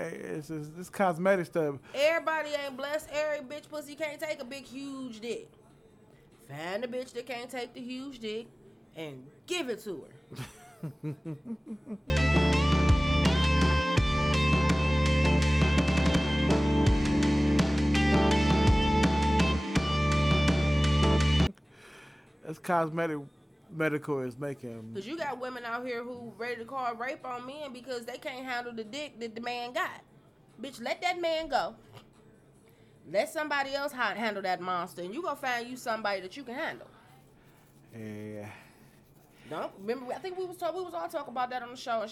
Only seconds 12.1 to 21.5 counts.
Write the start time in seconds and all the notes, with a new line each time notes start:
Already playing: D2 C4 A5
12.16 E5, ride
12.34 F3 C4 D4 A4, snare
12.53 D5, ride
12.72 snare
12.89 kick, ride
13.25 C5, snare, ride
13.44 ride
13.61 snare, ride
13.97 D2 D5, kick, ride
14.34 C5, ride
14.53 snare
14.69 snare, ride
15.06 ride
15.24 F3 C4 D4 A4, ride
15.42 ride
15.61 snare
15.77 F3 C4 D4 C5, snare, ride
15.88 snare, ride
15.97 snare, ride
16.06 snare, ride
16.14 D2, snare, ride
16.49 G3 D4 E4 A4, snare, ride
16.86 D2, kick, ride
17.05 ride
17.23 ride
17.59 snare, ride
17.78 ride
17.95 G4, ride
18.12 G3 D4 E4 A4, snare
18.31 A4, ride
18.50 snare
18.67 kick, ride
19.03 snare, ride
19.22 ride
19.39 C5, snare, ride
19.76 D2 D5, snare, ride
20.12 ride
20.31 snare
20.48 snare, ride
20.84 ride
21.02 G3 D4 E4 A4, ride
21.20 ride
21.40 snare